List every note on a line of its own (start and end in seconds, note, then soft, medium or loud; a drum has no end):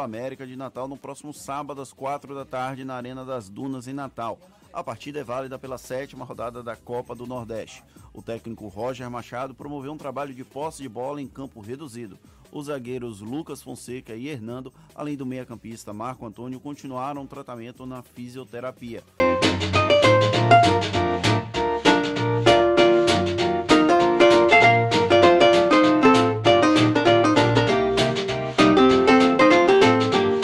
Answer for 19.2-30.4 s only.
19.20 19.41 F2 medium
19.20 19.31 F3 medium
19.20 19.32 C4 medium
19.20 19.32 D#4 medium
19.20 19.32 A4 medium
19.20 19.41 C5 medium
19.41 19.71 F#2 loud
19.41 19.53 F3 medium
19.41 19.53 C4 medium
19.41 19.53 D#4 medium
19.41 19.53 A4 medium
19.41 snare medium
19.41 hi-hat pedal medium
19.60 snare soft
19.72 20.02 G2 medium
19.72 19.92 F3 medium
19.72 19.92 C4 medium
19.72 19.93 D#4 medium
19.72 19.93 A4 medium
19.72 19.90 D#5 medium
19.72 brush sweep soft
19.72 snare medium
19.90 20.02 D5 medium
20.02 20.32 A2 medium
20.02 20.14 F3 medium
20.02 20.14 C4 medium
20.02 20.14 D#4 medium
20.02 20.14 A4 medium
20.02 20.49 C5 loud
20.02 snare medium
20.02 hi-hat pedal medium
20.21 snare soft
20.33 20.63 A#2 medium
20.33 20.53 F3 medium
20.33 20.53 A3 medium
20.33 20.53 D4 medium
20.33 20.53 F4 medium
20.33 20.53 A#4 medium
20.33 brush sweep soft
20.33 snare medium
20.51 20.80 F5 loud
20.63 20.93 G2 loud
20.63 20.75 F3 medium
20.63 20.75 A3 medium
20.63 20.75 D4 medium
20.63 20.75 F4 medium
20.63 20.75 A#4 medium
20.63 snare medium
20.63 hi-hat pedal medium
20.81 snare soft
20.93 21.23 F2 loud
20.93 21.14 F3 medium
20.93 21.14 A3 medium
20.93 21.14 D4 medium
20.93 21.14 F4 medium
20.93 21.14 A#4 medium
20.93 brush sweep soft
20.93 snare medium
21.23 21.41 A2 loud
21.23 21.35 F3 medium
21.23 21.35 A3 medium
21.23 21.35 D4 medium
21.23 21.36 F4 medium
21.23 21.36 A#4 medium
21.23 snare medium
21.23 hi-hat pedal medium
21.42 muted upright bass stroke soft
21.54 21.84 D2 medium
21.54 21.74 F3 medium
21.54 21.74 A3 medium
21.54 21.75 D4 medium
21.54 21.75 F4 medium
21.54 21.75 A#4 medium
21.54 brush sweep soft
21.54 snare soft
21.85 22.15 C2 medium
21.85 21.96 F3 medium
21.85 21.97 A3 medium
21.85 21.97 D4 medium
21.85 22.43 D4 medium
21.85 21.97 F4 medium
21.85 22.49 A#4 medium
21.85 21.97 A#4 medium
21.85 snare medium
21.85 hi-hat pedal medium
22.03 snare soft
22.16 22.45 A#1 medium
22.16 22.36 F3 medium
22.16 22.36 A3 medium
22.16 22.36 D4 medium
22.16 22.36 F4 medium
22.16 22.36 A#4 medium
22.16 brush sweep soft
22.16 snare soft
22.46 22.76 D2 medium
22.46 22.58 F3 medium
22.46 22.58 A3 medium
22.46 22.58 D4 medium
22.46 22.75 F4 medium
22.46 22.58 F4 medium
22.46 22.58 A#4 medium
22.46 22.77 D5 loud
22.46 snare medium
22.46 hi-hat pedal medium
22.76 23.07 D#2 medium
22.76 22.97 D#3 medium
22.76 22.97 F#3 medium
22.76 22.97 A#3 medium
22.76 22.97 F4 medium
22.76 23.65 F4 medium
22.76 23.72 D5 medium
22.76 brush sweep soft
22.76 snare soft
23.07 23.37 F#2 loud
23.07 23.18 D#3 medium
23.07 23.18 F#3 medium
23.07 23.19 A#3 medium
23.07 23.19 F4 medium
23.07 snare medium
23.07 hi-hat pedal medium
23.26 snare soft
23.38 23.67 F2 medium
23.38 23.58 D#3 medium
23.38 23.58 F#3 medium
23.38 23.59 A#3 medium
23.38 23.59 F4 medium
23.38 brush sweep soft
23.38 snare soft
23.68 23.98 D#2 medium
23.68 23.80 D#3 medium
23.68 23.80 F#3 medium
23.68 23.80 A#3 medium
23.68 23.87 D#4 medium
23.68 23.80 F4 medium
23.68 23.89 A#4 medium
23.68 snare medium
23.68 hi-hat pedal medium
23.89 24.16 F4 medium
23.89 24.19 C5 loud
23.99 24.28 D2 medium
23.99 24.19 D3 medium
23.99 24.19 F3 medium
23.99 24.19 A#3 medium
23.99 24.19 D4 medium
23.99 24.19 A#4 medium
23.99 brush sweep soft
23.99 snare soft
24.20 24.47 F4 medium
24.20 24.51 D5 loud
24.29 24.59 F2 medium
24.29 24.41 D3 medium
24.29 24.41 F3 medium
24.29 24.41 A#3 medium
24.29 24.41 D4 medium
24.29 24.41 A#4 medium
24.29 snare medium
24.29 hi-hat pedal medium
24.48 24.61 A4 medium
24.48 24.62 F5 loud
24.48 snare soft
24.59 24.89 A#2 medium
24.59 24.80 D3 medium
24.59 24.80 F3 medium
24.59 24.81 A#3 medium
24.59 24.81 D4 medium
24.59 24.81 A#4 medium
24.59 25.07 A#4 medium
24.59 brush sweep soft
24.59 snare soft
24.64 25.08 F5 loud
24.90 25.20 G2 medium
24.90 25.02 D3 medium
24.90 25.02 F3 medium
24.90 25.02 A#3 medium
24.90 25.02 D4 medium
24.90 25.03 A#4 medium
24.90 snare medium
24.90 hi-hat pedal medium
25.10 25.21 F4 medium
25.10 25.23 D5 medium
25.21 25.51 F2 medium
25.21 25.41 F3 medium
25.21 25.42 A3 medium
25.21 25.42 C4 medium
25.21 25.42 F4 medium
25.21 25.39 F4 medium
25.21 25.42 A4 medium
25.21 25.41 C5 medium
25.21 brush sweep medium
25.21 snare soft
25.40 25.69 F4 medium
25.40 25.69 D5 loud
25.52 25.82 D2 medium
25.52 25.63 F3 medium
25.52 25.63 A3 medium
25.52 25.63 C4 medium
25.52 25.63 F4 medium
25.52 25.64 A4 medium
25.52 snare medium
25.52 hi-hat pedal medium
25.71 25.99 D#4 medium
25.71 26.03 C5 medium
25.71 snare soft
25.82 26.13 C2 medium
25.82 26.03 F3 medium
25.82 26.03 A3 medium
25.82 26.03 C4 medium
25.82 26.03 F4 medium
25.82 26.03 A4 medium
25.82 brush sweep soft
25.82 snare soft
26.03 26.31 C4 medium
26.03 26.32 A4 medium
26.13 26.43 A1 medium
26.13 26.24 F3 medium
26.13 26.25 A3 medium
26.13 26.25 C4 medium
26.13 26.25 F4 medium
26.13 26.25 A4 medium
26.13 snare medium
26.13 hi-hat pedal medium
26.44 26.62 G1 medium
26.44 26.64 D3 medium
26.44 26.64 F3 medium
26.44 26.64 A#3 medium
26.44 26.64 D4 medium
26.44 26.62 F4 medium
26.44 26.64 G4 medium
26.44 26.63 D5 loud
26.44 brush sweep medium
26.44 snare soft
26.62 26.91 D#4 medium
26.62 26.94 C5 medium
26.62 muted upright bass stroke soft
26.74 26.92 A#1 medium
26.74 26.86 D3 medium
26.74 26.86 F3 medium
26.74 26.86 A#3 medium
26.74 26.86 D4 medium
26.74 26.86 G4 medium
26.74 snare medium
26.74 hi-hat pedal medium
26.93 27.05 D4 medium
26.93 27.06 A#4 medium
26.93 muted upright bass stroke soft
27.05 27.35 A1 medium
27.05 27.26 D3 medium
27.05 27.26 F3 medium
27.05 27.26 A#3 medium
27.05 27.26 D4 medium
27.05 27.23 F4 medium
27.05 27.26 G4 medium
27.05 27.25 D5 medium
27.05 brush sweep soft
27.05 snare soft
27.24 27.35 D#4 medium
27.24 27.37 C5 medium
27.36 27.66 A#1 medium
27.36 27.47 D3 medium
27.36 27.47 F3 medium
27.36 27.47 A#3 medium
27.36 27.53 D4 medium
27.36 27.48 D4 medium
27.36 27.48 G4 medium
27.36 27.54 A#4 medium
27.36 snare medium
27.36 hi-hat pedal medium
27.55 27.67 D4 medium
27.55 27.69 A#4 medium
27.55 snare soft
27.67 27.96 C2 medium
27.67 27.87 C3 medium
27.67 27.87 G3 medium
27.67 27.87 A#3 medium
27.67 28.25 A#3 medium
27.67 27.87 D#4 medium
27.67 27.87 G4 medium
27.67 28.29 G4 medium
27.67 brush sweep soft
27.67 snare soft
27.97 28.15 D#2 medium
27.97 28.08 C3 medium
27.97 28.08 G3 medium
27.97 28.08 A#3 medium
27.97 28.08 D#4 medium
27.97 28.09 G4 medium
27.97 snare medium
27.97 hi-hat pedal soft
28.15 muted upright bass stroke soft
28.15 snare soft
28.28 28.58 D2 medium
28.28 28.48 C3 medium
28.28 28.48 G3 medium
28.28 28.48 A#3 medium
28.28 28.48 D#4 medium
28.28 28.49 G4 medium
28.28 brush sweep soft
28.28 snare soft
28.58 28.88 C2 medium
28.58 28.69 C3 medium
28.58 28.69 G3 medium
28.58 28.76 G3 medium
28.58 28.70 A#3 medium
28.58 28.78 D#4 medium
28.58 28.70 D#4 medium
28.58 28.70 G4 medium
28.58 snare medium
28.58 hi-hat pedal medium
28.77 29.06 C4 medium
28.77 29.09 G4 medium
28.89 29.19 F2 medium
28.89 29.09 F3 medium
28.89 29.09 A3 medium
28.89 29.10 C4 medium
28.89 29.10 F4 medium
28.89 29.10 A4 medium
28.89 brush sweep soft
28.89 snare soft
29.07 29.37 C4 medium
29.07 29.36 A4 loud
29.20 29.50 D#2 medium
29.20 29.31 F3 medium
29.20 29.31 A3 medium
29.20 29.31 C4 medium
29.20 29.31 F4 medium
29.20 29.32 A4 medium
29.20 snare medium
29.20 hi-hat pedal medium
29.39 29.51 D#4 medium
29.39 29.49 C5 loud
29.50 29.80 F2 medium
29.50 29.71 F3 medium
29.50 29.71 A3 medium
29.50 29.71 C4 medium
29.50 29.68 F4 medium
29.50 29.71 F4 medium
29.50 29.71 A4 medium
29.50 29.70 C5 medium
29.50 brush sweep soft
29.50 snare soft
29.68 29.81 A#3 medium
29.68 29.81 G4 loud
29.80 30.11 A2 medium
29.80 29.92 F3 medium
29.80 29.92 A3 medium
29.80 30.10 C4 medium
29.80 29.92 C4 medium
29.80 29.93 F4 medium
29.80 30.13 A4 medium
29.80 29.93 A4 medium
29.80 snare medium
29.80 hi-hat pedal medium
30.00 snare soft
30.12 30.29 G2 medium
30.12 30.32 D3 medium
30.12 30.32 F3 medium
30.12 30.32 A#3 medium
30.12 30.43 A#3 medium
30.12 30.32 D4 medium
30.12 30.43 G4 medium
30.12 30.33 G4 medium
30.12 brush sweep soft
30.12 snare medium
30.31 muted upright bass stroke soft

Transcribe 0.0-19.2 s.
América de Natal no próximo sábado, às 4 da tarde, na Arena das Dunas, em Natal. A partida é válida pela sétima rodada da Copa do Nordeste. O técnico Roger Machado promoveu um trabalho de posse de bola em campo reduzido. Os zagueiros Lucas Fonseca e Hernando, além do meia-campista Marco Antônio, continuaram o tratamento na fisioterapia.